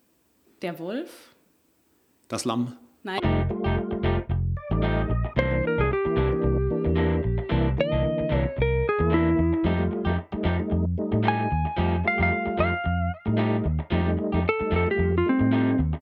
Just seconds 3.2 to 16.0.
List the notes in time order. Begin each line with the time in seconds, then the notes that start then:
3.22 F1 F3 G3 A3 D#4 G4
3.49 G3 A3 F4, muted clean electric guitar stroke
3.64 F1 A3 D#4 G4
3.77 muted clean electric guitar stroke
3.91 muted clean electric guitar stroke, muted fingered electric bass stroke
4.03 F1 F3 A3 D#4 G4
4.18 muted clean electric guitar stroke
4.29 F1, muted clean electric guitar stroke
4.57 D5
4.71 A1 G3 A3 D#4, muted clean electric guitar stroke
4.82 F3 A3 D#4 G4 D#5
5.09 A#1, muted clean electric guitar stroke
5.25 muted clean electric guitar stroke
5.36 C2 C3 E3 A#3 D4 C5
5.51 E3 A#3 D4
5.64 A#4, muted clean electric guitar stroke
5.78 C2 E3 A#3 D4 G#4
5.90 G4, muted clean electric guitar stroke
6.05 E3 A#3 E4, muted clean electric guitar stroke, muted fingered electric bass stroke
6.16 C2 C3 E3 A#3 D4
6.31 E3 A#3 D4, muted clean electric guitar stroke
6.42 C2, muted clean electric guitar stroke
6.70 E3 A#3 D4
6.85 E2, muted clean electric guitar stroke
6.96 C3 E3 A#3 D4
7.23 A#1, muted clean electric guitar stroke
7.38 muted clean electric guitar stroke
7.49 C2 C3 E3 A#3 D4 E4
7.77 D3 E3 A#3 D#5, muted clean electric guitar stroke
7.92 C2 E3 A#3 D4
8.04 muted clean electric guitar stroke
8.18 muted clean electric guitar stroke, muted fingered electric bass stroke
8.29 C2 C3 E3 A#3 D4
8.39 C#5
8.45 muted clean electric guitar stroke
8.57 C2, muted clean electric guitar stroke
8.62 A#4
8.89 G#4
8.99 E2 E3 A#3 E4, muted clean electric guitar stroke
9.10 C3 E3 A#3 D4 E4
9.38 E2, muted clean electric guitar stroke
9.53 muted clean electric guitar stroke
9.64 F2 F3 G3 A3 D#4 G4
9.78 G3 A3 F4
9.91 muted clean electric guitar stroke
10.05 F2 A3 D#4 G4
10.17 muted clean electric guitar stroke
10.32 G3 A3 D#4, muted clean electric guitar stroke, muted fingered electric bass stroke
10.44 F2 F3 A3 D#4 G4
10.58 G3 A3 D#4, muted clean electric guitar stroke
10.70 F2, muted clean electric guitar stroke
10.98 G3 A3 D#4
11.12 A2, muted clean electric guitar stroke
11.23 F3 A3 D#4 G4
11.28 G#5
11.51 D#2, muted clean electric guitar stroke
11.65 muted clean electric guitar stroke
11.77 F2 F3 G3 A3 D#4 F4 G4
12.04 G3 A3 F4 F5, muted clean electric guitar stroke
12.18 F2 A3 D#4 G4
12.23 F5
12.31 muted clean electric guitar stroke
12.46 muted clean electric guitar stroke, muted fingered electric bass stroke
12.58 F2 F3 A3 D#4 G4 F5
12.72 muted clean electric guitar stroke
12.84 F2, muted clean electric guitar stroke
13.26 A2 G3 A3 D#4, muted clean electric guitar stroke
13.37 F3 A3 D#4 G4
13.64 D#2, muted clean electric guitar stroke
13.79 muted clean electric guitar stroke
13.90 F2 F3 G3 A3 D#4 G4
14.06 G3 A3 D#4
14.17 muted clean electric guitar stroke
14.32 F2 A3 D#4 G4
14.44 muted clean electric guitar stroke
14.49 A4
14.60 G3 A3 D#4, muted clean electric guitar stroke, muted fingered electric bass stroke
14.71 F2 F3 A3 D#4 G4
14.76 A4
14.86 G3 A3 F4, muted clean electric guitar stroke
14.91 G4
14.98 F2, muted clean electric guitar stroke
15.18 F4
15.26 G3 A3 C4 D#4
15.40 A2, muted clean electric guitar stroke
15.52 F3 A3 D#4 G4
15.78 D#2, muted clean electric guitar stroke
15.93 muted clean electric guitar stroke